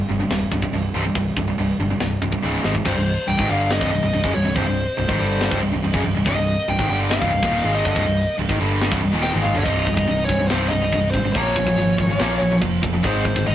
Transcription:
0.09 G1 C2 G2
0.19 C2 G2
0.30 D#1 C2 G2, snare, china
0.51 C1 C2 G2, kick
0.62 C2 G2, kick
0.73 C1 C2 G2, china
0.94 C1 C2 G2 C3
1.05 C2 G2
1.15 C1 C2 G2, kick, china
1.37 C1 C2 G2, kick
1.48 C2 G2
1.58 C1 C2 G2, china
1.79 G1 C2 G2
1.91 C2 G2
2.00 C1 C2 G2, snare, china
2.22 C1 C2 G2, kick
2.32 C2 G2, kick
2.42 C#1 C#2 G#2 C#3, high tom
2.63 G#1 G#2 D#3 G#3, snare
2.74 G#2 D#3, kick
2.85 C1 C2 G2 C3 G3 C4 C5 D#5, kick, crash
2.96 C1 C2 G2
3.27 C1 C2 G2 G5, crash
3.37 G#1 G#2 D#3, kick
3.48 G1 G2 D3 G3 F5
3.70 D#5, snare, crash
3.81 C1 C2 G2, kick
3.91 C1 C2 G2 D#5
4.02 C1 C2 G2
4.13 C1 C2 G2, crash
4.24 F#1 F#2 C#3, kick
4.34 C1 C2 G2 C#5
4.45 C1 C2 G2
4.55 C1 C2 G2 C5, kick, crash
4.66 C1 C2 G2
4.98 C1 C2 G2 C5, crash
5.08 G#1 G#2 D#3, kick
5.19 G1 G2 D3 G3
5.41 snare, crash
5.51 C1 C2 G2, kick
5.62 C1 C2 G2
5.72 C1 C2 G2
5.83 C1 C2 G2, crash
5.93 F#1 F#2 C#3, kick
6.04 C1 C2 G2
6.14 C1 C2 G2
6.25 C1 C2 G2 A#3 D#5, kick, crash
6.35 C1 C2 G2
6.68 C1 C2 G2 G5, crash
6.79 G#1 G#2 D#3, kick
6.89 G1 G2 D3 G3 G5
7.11 F5, snare, crash
7.21 C1 C2 G2, kick
7.32 C1 C2 G2
7.43 D#1 D#2 A#2 D#3, kick
7.54 crash
7.64 G#1 G#2 D#3 G#3
7.75 D#5
7.85 G1 G2 D3, kick
7.96 C1 C2 G2, kick, crash
8.06 C1 C2 G2
8.38 C1 C2 G2, crash
8.49 G#1 G#2 D#3, kick
8.59 G1 G2 D3 G3
8.81 snare, crash
8.91 C1 C2 G2, kick
9.02 C1 C2 G2
9.12 D#1 D#2 A#2 D#3
9.22 G4 G5, snare
9.33 G#1 G#2 D#3 G#3, high tom
9.42 F4 F5, mid tom
9.54 G1 G2 D3 C#4 C#5, floor tom
9.63 C1 C2 G2 C3 D#4 D#5, kick, crash
9.67 C3 G3 C4 D#4
9.86 C2 G2, kick
9.94 C2 G2 D#4 D#5, kick
10.07 C1 C2 G2, crash
10.25 G2 C#4 C#5
10.29 C2, kick
10.40 C2 G2
10.48 C1 C2 G2 C3 C4 C5, snare, crash
10.69 C1 C2 G2 D#4 D#5
10.82 C2 G2
10.92 C1 C2 G2, kick, crash
11.11 G#1 G2 C4 C5, kick
11.15 C2
11.25 C2 G2
11.33 A#1 A#2 F3 A#3 C#4 C#5, kick, crash
11.37 F4 C#5
11.56 A#2 F3, kick
11.67 A#2 F3, kick
11.77 G#1 A#2 F3, crash
11.98 G#1 A#2 F3, kick
12.09 A#2 F3
12.19 A#1 A#2 F3 A#3, snare, crash
12.41 A#1 A#2 F3
12.50 A#2 F3
12.61 F1 A#2 F3, kick, crash
12.82 F1 A#2 F3, kick
12.93 A#2 F3
13.03 G#1 G#2 D#3 G#3 C4 D#4 A#4 C5, kick, crash
13.25 G#2 D#3, kick
13.36 G#2 D#3, kick
13.46 G#1 G#2 D#3 D#4 D#5, crash

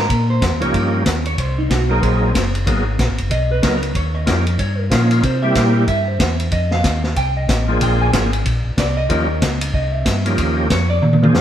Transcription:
Already playing: A#4
0.10 A#2, kick, ride
0.30 C5
0.42 F2, kick, snare, hi-hat pedal, ride
0.51 D#2
0.60 C#2 F3 A#3 C#4 D#4 G4 C#5, ride
0.73 G2, kick, ride
1.06 D#2, kick, snare, hi-hat pedal, ride
1.25 C#5, ride
1.38 C2 C5, kick, ride
1.58 D#4
1.70 B1 F#4, kick, snare, hi-hat pedal, ride
1.89 F#3 A#3 C4 D#4 G#4 A#4
2.02 A#1 C5, kick, ride
2.35 F#1, kick, snare, hi-hat pedal, ride
2.55 ride
2.66 G#1 F#3 A#3 B3 D#4 G#4, kick, ride
2.99 A#1, kick, snare, hi-hat pedal, ride
3.09 G#1
3.18 F#1, ride
3.31 B1 D#5, kick, ride
3.51 B4
3.62 C#2 F#3 A#3 B3 D#4 A#4, kick, snare, hi-hat pedal, ride
3.83 ride
3.95 D#2 C#5, kick, ride
4.15 D#5
4.26 F2 F3 A#3 C#4 D#4 G4, kick, snare, hi-hat pedal, ride
4.47 ride
4.59 G2 C#5, kick, ride
4.79 A#4
4.90 A#2 F3 A#3 C#4 D#4 F4, kick, snare, hi-hat pedal, ride
5.11 ride
5.23 C3 C5, kick, ride
5.42 G3 A#3 C4 E4 G4 E5
5.55 A#2, kick, snare, hi-hat pedal, ride
5.87 G2 E5, kick, ride
6.08 C5
6.20 E2, kick, snare, hi-hat pedal, ride
6.40 ride
6.51 F2 D#5, kick, ride
6.71 F5, snare
6.84 D#2, kick, snare, hi-hat pedal, ride
7.04 snare
7.16 C2 G5, kick, ride
7.37 D#5
7.49 A1, kick, snare, hi-hat pedal, ride
7.68 F3 A#3 C4 D4 G#4
7.81 A#1 G5, kick, ride
8.02 G#5
8.12 G#1 F3 A#3 C4 D4 G#4, kick, snare, hi-hat pedal, ride
8.33 ride
8.45 A#1, kick, ride
8.65 A#1
8.77 C2 D5, kick, snare, hi-hat pedal, ride
8.97 D#5
9.09 D#2 F3 A#3 C#4 D#4 G4, kick, ride
9.42 C#2, kick, snare, hi-hat pedal, ride
9.61 ride
9.74 C2 D#5, kick
9.93 E5
10.05 G2, kick, snare, hi-hat pedal, ride
10.25 F3 A#3 C#4 D#4 G4, ride
10.38 D#2, kick, ride
10.70 F2 C#5, kick, snare, hi-hat pedal, ride
10.90 D5
11.02 A#2, high tom
11.13 high tom
11.22 F3 A#3 C4 D4 G#4, high tom
11.34 F2, snare, hi-hat pedal

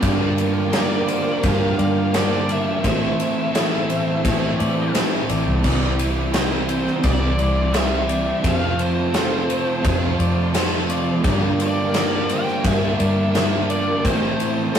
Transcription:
Already playing: F4
0.01 G2 D3 G3 A#3 D4 A#4 D5 G5, kick, ride
0.05 G3
0.36 D3 G3, ride
0.72 G2 D3 G3 A#3 D4 A#4, snare, ride
0.76 D5
1.07 G3 C5, ride
1.12 D3
1.43 G2 D3 G3 A#3 D4 F5, kick, ride
1.78 G2 D5 F5, ride
2.13 G2 D3 G3 A#3 D4 C5 D5, snare, ride
2.48 D3 G3 D5 E5, ride
2.83 A2 E3 A3 C4 E4 C5 E5 A5, kick, ride
3.18 E3 A3, ride
3.51 A2 E3 A3 C4 E4 A4, ride
3.55 E3 A3, snare
3.88 E3 A3 C5, ride
4.23 A2 E3 A3 C4 E4, kick, ride
4.59 A2 D5, ride
4.93 A2 E3 A3 C4 E4 C5, snare, ride
5.28 A1 E3 A3 D5, ride
5.47 C2
5.62 C2 C3 E3 G3 C4 E4 D5 C6, kick, crash
5.68 C4
5.99 G3 C4, ride
6.31 C3 E3 G3 C4 E4 A#4, snare, ride
6.36 G3 C4 C5
6.69 G3 C4 C5, ride
6.87 snare
7.02 C2 C3 E3 G3 C4 E4 D5, kick, ride
7.39 C2 D5, ride
7.72 C3 E3 G3 C4 E4 C5 E5, snare, ride
7.77 C4
8.08 G3 C4 D5, ride
8.42 F2 C3 F3 A3 C4 F4 C5 A5, kick, ride
8.46 F5
8.78 C3 F3 C5, ride
9.12 F2 C3 F3 A3 C4 F4 A4, snare, ride
9.17 F3
9.49 C3 F3 C5, ride
9.82 F2 F3 A3 C4 F4, kick, ride
10.19 F2 D5, ride
10.53 F2 C3 F3 A3 C4 F4 C5, snare, ride
10.57 F3
10.88 C3 F3 D5, ride
11.23 G2 D3 G3 A#3 D4 A#4 D5 G5, kick, ride
11.27 G3
11.59 D3 G3 D5, ride
11.94 G2 D3 G3 A#3 D4 A#4, snare, ride
12.29 D3 G3 C5 G5, ride
12.48 snare
12.63 G2 D3 G3 A#3 D4 E5, kick, ride
12.99 G2 D5, ride
13.33 G2 D3 G3 A#3 D4 C5, snare, ride
13.68 D3 G3 D5, ride
14.03 A2 E3 A3 C4 E4 C5 A5, kick, ride
14.07 A3
14.38 E3 A3, ride
14.72 A2 E3 A3 C4 E4 A4, ride

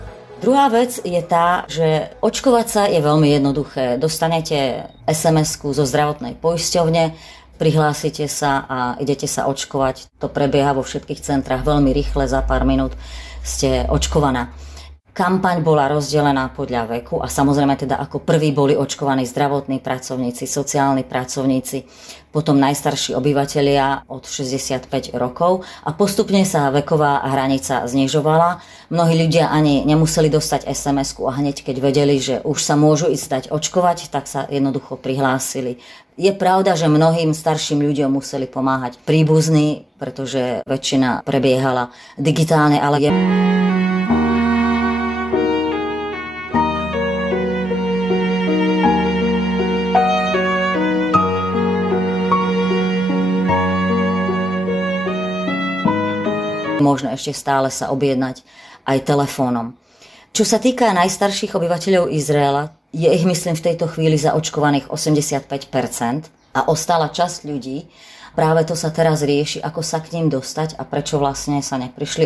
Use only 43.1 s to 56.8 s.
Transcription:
Already playing: F#2 F#3 E4 F#4 A#4
43.28 G#4
43.69 F#4
44.09 D#2 A#3 F#4
45.33 D#4 F#4 A#4
45.71 G#4
46.12 F#4
46.53 D#2 F#3 D#5 A#5
46.93 A#3 C#5
47.31 F#4 B4
47.70 A#4
48.10 F#4
48.47 D#4
48.83 D#2 G#5
49.21 A#3
49.59 F#4
49.95 A#4 D#5 F#5
50.34 F#4 C#5
50.74 D#4 B4
51.13 F#2 F#3 A#4 D#6
51.53 A#3 G#4
51.91 F#4 A#4
52.31 A#4 C#6
52.70 F#4
53.09 C#4
53.48 F#2 C#5 A#5
53.89 A#3
54.28 F#4
54.67 A#4 C#5
55.06 F#4 D#5
55.47 C#4 E5
55.85 G#2 D#3 B4 B5
56.25 G#3 D#5
56.64 D#4 C#5

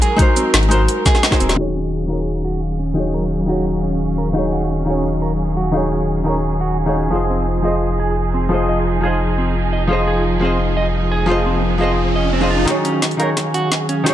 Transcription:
Already playing: F#3 G#3 D#4 F#4 A#4 C5
0.02 G#4, closed hi-hat, shaker
0.16 G#3 D#4 F#4, kick, closed hi-hat
0.20 A#4 C5
0.37 C4, closed hi-hat, shaker
0.54 G#1, snare, closed hi-hat
0.63 closed hi-hat
0.68 G#3 D#4 F#4 A#4 C5, closed hi-hat, shaker
0.74 C5
0.88 closed hi-hat
1.06 G#4, kick, snare, closed hi-hat, shaker
1.15 snare, shaker
1.23 snare, closed hi-hat
1.31 G#3 D#4 F#4 A#4 C5, kick, snare
1.40 D#1 C4, closed hi-hat, shaker
1.49 snare
1.55 D#1 D#3 F#3 C#4 D#4 F#4 G#4 F5
1.59 G#4 C#5
1.75 C#4
2.07 D#3 D#4 F#4 A#4 F5
2.11 G#4 C#5
2.44 F#4
2.79 C#4
2.94 D#3 D#4 F#4
2.98 G#4 C#5
3.14 A#4
3.46 D#3 D#4 F#4 F5
3.50 G#4 C#5
3.83 C#4
4.18 A#4
4.33 D#3 D#4 F#4 F5
4.37 G#4 C#5
4.53 F#4
4.85 D#3 C#4 D#4 F#4 F5
4.89 G#4 C#5
5.22 A#4
5.57 F#4
5.71 D#3 D#4 F#4 F5
5.76 G#4 C#5
5.91 C#4
6.23 D#3 D#4 F#4 A#4
6.28 G#4 C#5
6.61 F#4
6.86 D#3 D#4 F4 F#4 G#4 C#5
6.95 C#4
7.10 F1 F3 D#4 F4 G#4 C5
7.15 D#5
7.30 C4
7.62 F3 F4 G#4 C5 D#5
7.67 D#5
8.00 G#4
8.34 C4
8.49 F3 F4 G#4 C5
8.54 D#5
8.69 D#5
9.01 F3 F4 G#4 C5
9.06 D#5
9.38 C4
9.73 D#5
9.87 F3 F4 G#4 C5, riser
9.93 D#5
10.07 G#4
10.40 F3 C4 F4 G#4 C5
10.45 D#5
10.77 D#5
11.12 G#4
11.26 F3 F4 G#4 C5
11.31 D#5
11.46 C4
11.78 F3 F4 G#4 C5 D#5
11.83 D#5
12.16 D#5
12.33 C4
12.41 F3 F4 G#4 C5 D#5
12.50 F4
12.65 D#1 D#3 F#3 C#4 D#4 F#4 G#4 F5, kick, snare, closed hi-hat
12.69 G#4 C#5
12.85 C#4, closed hi-hat
13.02 kick, snare, closed hi-hat
13.11 closed hi-hat
13.17 D#3 D#4 F#4 A#4 F5, closed hi-hat
13.21 G#4 C#5
13.37 kick, snare, closed hi-hat
13.54 F#4, closed hi-hat
13.72 kick, snare, closed hi-hat
13.89 C#4, closed hi-hat
14.04 D#3 D#4 F#4, kick, snare, closed hi-hat
14.08 G#4 C#5

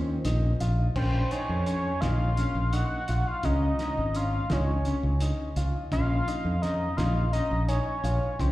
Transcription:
Already playing: A#3 C4 C#4 F4 A#4 C5 G5
0.25 A#1 D#4, closed hi-hat
0.60 A#1 F4, closed hi-hat
0.96 A#1 A#3 C#4 F4 A#4 C5 G5, kick, crash
1.31 D#4 C#5 G#5, closed hi-hat
1.49 F2
1.66 C#4 C#5 G#5, closed hi-hat
2.01 A#1 A#3 C#4 D#4 F4 A#4 F5 C6, snare, closed hi-hat
2.37 C#4, closed hi-hat
2.55 A#1
2.73 D#4 F#5 C#6, closed hi-hat
3.08 A#1 F4, closed hi-hat
3.27 F5 C6
3.43 C#2 G#3 C#4 F4 G#4 D#5 A#5, kick, closed hi-hat
3.79 D#4, snare, closed hi-hat
3.97 G#1
4.15 C#4 F5 C6, closed hi-hat
4.50 C#2 G#3 C#4 D#4 F4 G#4 C#5 G#5, snare, closed hi-hat
4.85 C#4, closed hi-hat
5.03 C#2
5.20 D#4, closed hi-hat
5.56 C#2 F4, closed hi-hat
5.92 A#1 F3 A#3 C#4 F4 F5 C6, kick, closed hi-hat
6.28 D#4, closed hi-hat
6.45 F2
6.62 C#4 D#5 A#5, snare, closed hi-hat
6.97 A#1 F3 A#3 C#4 D#4 F4 F5 C6, snare, closed hi-hat
7.33 C#4 D#5 A#5, closed hi-hat
7.51 A#1
7.68 D#4 C#5 G#5, closed hi-hat
8.04 A#1 F4, closed hi-hat
8.39 C#2 F3 G#3 C#4 F4 C5 G5, kick, closed hi-hat

